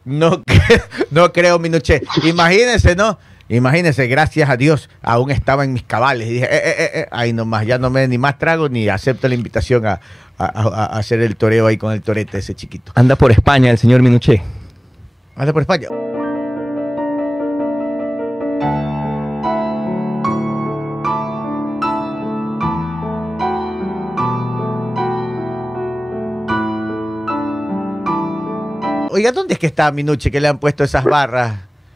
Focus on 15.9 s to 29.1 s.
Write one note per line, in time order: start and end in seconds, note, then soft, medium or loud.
15.90 18.57 C3 medium
15.90 17.59 A#3 soft
15.90 16.14 D4 soft
15.90 16.56 A#4 soft
15.90 15.92 D5 soft
15.90 16.10 D5 soft
15.90 15.92 E5 soft
15.90 16.10 E5 soft
16.14 16.46 D4 soft
16.14 16.34 D5 soft
16.14 16.33 E5 soft
16.14 16.96 A#5 soft
16.19 18.61 D6 soft
16.19 18.63 G6 soft
16.35 16.53 D5 soft
16.35 16.52 E5 soft
16.56 16.88 D4 soft
16.56 16.88 A#4 soft
16.76 16.94 D5 soft
16.76 16.95 E5 soft
16.97 17.30 D4 soft
16.97 17.30 A#5 medium
17.18 17.36 D5 soft
17.18 17.36 E5 medium
17.40 17.71 D4 soft
17.40 17.71 A#4 soft
17.59 17.91 A#3 soft
17.59 17.77 D5 soft
17.59 17.77 E5 soft
17.80 17.99 E5 medium
17.99 18.18 D5 soft
17.99 18.18 E5 medium
18.19 18.53 A#4 soft
18.40 18.61 D4 soft
18.40 18.59 D5 soft
18.40 18.59 E5 soft
18.60 22.59 D2 medium
18.60 19.41 E5 medium
18.60 19.41 F#5 medium
18.60 19.44 A5 medium
19.04 19.70 A3 soft
19.43 20.09 E4 medium
19.43 20.21 E5 medium
19.43 20.21 F#5 medium
19.43 20.25 B5 medium
19.86 20.49 F#3 soft
20.25 20.90 A2 soft
20.25 21.05 C#6 loud
20.66 21.29 A3 soft
21.04 21.69 E4 medium
21.04 21.80 A5 medium
21.04 21.80 B5 medium
21.04 21.84 D6 loud
21.44 21.84 D4 soft
21.82 22.47 E4 medium
21.82 22.59 A5 medium
21.82 22.58 B5 medium
21.82 22.62 E6 loud
22.22 22.62 A3 soft
22.61 26.45 E2 medium
22.61 23.37 A5 medium
22.61 23.37 B5 medium
22.61 23.41 D6 medium
23.02 23.65 A3 soft
23.39 24.04 F#4 medium
23.39 24.15 F#5 medium
23.39 24.15 G5 medium
23.39 24.17 B5 medium
23.80 24.43 G3 soft
24.17 24.81 B2 soft
24.17 24.93 A5 medium
24.17 24.93 B5 medium
24.17 24.96 D6 loud
24.59 25.21 A3 medium
24.96 25.59 F#4 medium
24.96 26.08 F#5 medium
24.96 26.08 G5 medium
24.96 26.11 B5 medium
25.37 25.75 E4 soft
25.75 26.35 F#4 medium
26.12 26.50 A3 medium
26.48 29.09 A2 medium
26.48 27.24 B5 medium
26.48 27.24 D6 medium
26.48 27.27 F#6 loud
26.89 27.52 A3 medium
27.28 27.91 D4 medium
27.28 28.02 A5 medium
27.28 28.03 B5 medium
27.28 28.06 E6 medium
27.69 28.30 G3 soft
28.06 28.68 E3 medium
28.06 28.80 A5 medium
28.06 28.80 B5 medium
28.06 28.83 D6 loud
28.46 29.08 A3 soft
28.82 29.09 D4 medium
28.82 29.09 E5 medium
28.82 29.09 G5 medium
28.82 29.09 B5 medium